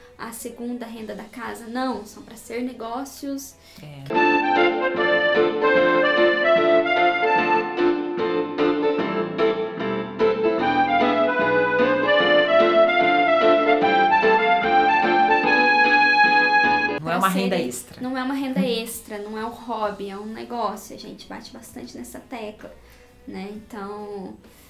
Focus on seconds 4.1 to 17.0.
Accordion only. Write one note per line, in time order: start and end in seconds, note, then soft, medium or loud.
4.16 4.41 A5 loud
4.43 4.55 G5 medium
4.57 4.67 F5 loud
4.81 4.87 C5 medium
4.98 5.34 D5 medium
5.63 6.03 C5 medium
6.03 6.43 D5 medium
6.44 6.80 E5 medium
6.85 7.24 F5 medium
7.26 7.61 A5 medium
10.62 10.86 G5 medium
10.87 11.01 F5 medium
11.02 11.26 E5 medium
11.27 11.83 B4 medium
11.81 12.06 C5 medium
12.06 12.47 D5 loud
12.47 12.84 E5 medium
12.87 13.01 F5 loud
13.02 13.27 F5 medium
13.27 13.64 E5 medium
13.67 13.73 F5 loud
13.83 14.07 G5 loud
14.11 14.37 A5 loud
14.38 14.64 F5 medium
14.64 14.88 G5 loud
14.88 15.02 A5 loud
15.04 15.29 G5 medium
15.29 15.44 A5 loud
15.46 16.86 G#5 loud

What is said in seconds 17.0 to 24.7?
não é uma renda extra. Não é uma renda extra, não é um hobby, é um negócio. A gente bate bastante nessa tecla, né? Então,